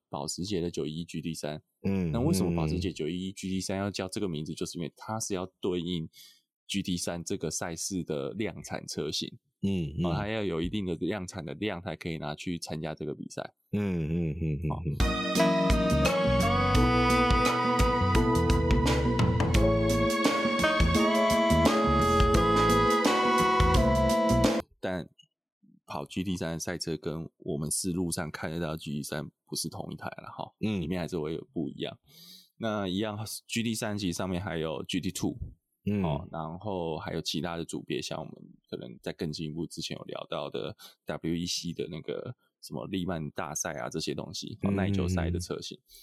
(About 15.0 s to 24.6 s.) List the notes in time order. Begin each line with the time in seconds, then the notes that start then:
Already playing: F#3 C#4 E4 A#4 D#5 D#6
15.00 kick
15.35 E3 F#3 C#4 A#4, closed hi-hat, high conga
15.40 E4
15.70 D#4, muted fingered electric bass stroke, kick, closed hi-hat, muted conga, high conga
15.90 C#2, closed hi-hat, high conga
16.05 C#4 C#5 C#6, cross-stick, closed hi-hat
16.24 B1, high conga
16.40 F#1 B3, closed hi-hat, low conga
16.74 B1 B2 B3 D#4 A4 B4 B5, kick, closed hi-hat, low conga
16.83 E4
17.10 closed hi-hat, high conga
17.31 kick
17.44 cross-stick, closed hi-hat, muted conga
17.65 high conga
17.79 muted fingered electric bass stroke, kick, closed hi-hat, low conga
18.01 F#2
18.15 B2 B3 E4 A4, kick, closed hi-hat, muted conga, high conga
18.35 E2, closed hi-hat
18.50 D#2, kick, closed hi-hat, muted conga
18.71 C#2, kick, high conga
18.86 snare
19.05 B1, high conga
19.19 E1, mid tom, low conga
19.40 floor tom
19.54 A1 A3 E4 G#4 C5 C#5 C#6, kick, closed hi-hat, low conga
19.63 C#5
19.89 closed hi-hat, high conga
20.10 closed hi-hat
20.24 snare, closed hi-hat, muted conga
20.45 high conga
20.59 muted fingered electric bass stroke, closed hi-hat, muted conga, low conga
20.64 D#4
20.80 E2, kick, closed hi-hat
20.94 A3 E4 G#4 D#5, closed hi-hat, muted conga, high conga
21.00 E4
21.15 closed hi-hat
21.30 muted fingered electric bass stroke, closed hi-hat, muted conga, high conga
21.50 D#2, closed hi-hat, high conga
21.64 A3 E4 G#4 C#5, snare, closed hi-hat, muted conga
21.68 G#4
21.84 C#2, high conga
21.99 E1, open hi-hat, low conga
22.20 kick, closed hi-hat
22.34 A1 A3 E4 G#4 B4 C5 B5, kick, closed hi-hat, low conga
22.56 snare
22.69 closed hi-hat, muted conga, high conga
22.90 closed hi-hat
23.04 F#4, snare, closed hi-hat
23.25 high conga
23.38 muted fingered electric bass stroke, closed hi-hat, muted conga, low conga
23.60 E2, kick, closed hi-hat
23.74 C2 A3 E4 B4 C5, kick, closed hi-hat, muted conga, high conga
23.95 closed hi-hat
24.09 closed hi-hat, high conga
24.29 B1, closed hi-hat, high conga
24.44 A3 E4 B4 C5, snare, closed hi-hat
24.56 C4 C5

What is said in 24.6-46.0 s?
但 跑 GT 三的赛车跟我们是路上看得到 GT 三不是同一台了哈，嗯，里面还是会有不一样。那一样，GT 三其实上面还有 GT Two，嗯，哦，然后还有其他的组别，像我们 可能在更进一步之前有聊到的 WEC 的那个什么利曼大赛啊这些东西，哦，耐久赛的车型。